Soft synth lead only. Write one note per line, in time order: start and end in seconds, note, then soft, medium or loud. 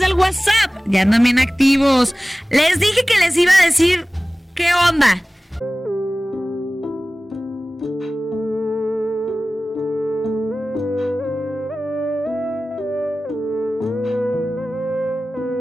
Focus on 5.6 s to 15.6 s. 5.60 5.86 C5 medium
5.85 7.31 G4 medium
7.82 9.73 A4 medium
9.76 10.52 A4 medium
10.51 10.78 C5 medium
10.76 11.21 B4 medium
11.19 11.67 C5 medium
11.19 11.24 D5 medium
11.69 11.76 E5 medium
11.75 12.26 D5 medium
12.24 12.71 E5 medium
12.71 12.80 E5 medium
12.78 13.26 D5 medium
13.25 13.33 B4 medium
13.31 13.81 A4 medium
13.82 14.59 B4 medium
14.57 14.66 C5 medium
14.65 14.73 B4 medium
14.72 15.33 C5 medium
15.34 15.60 B4 medium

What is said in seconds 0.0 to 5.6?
del WhatsApp. Ya andan bien activos. Les dije que les iba a decir qué onda.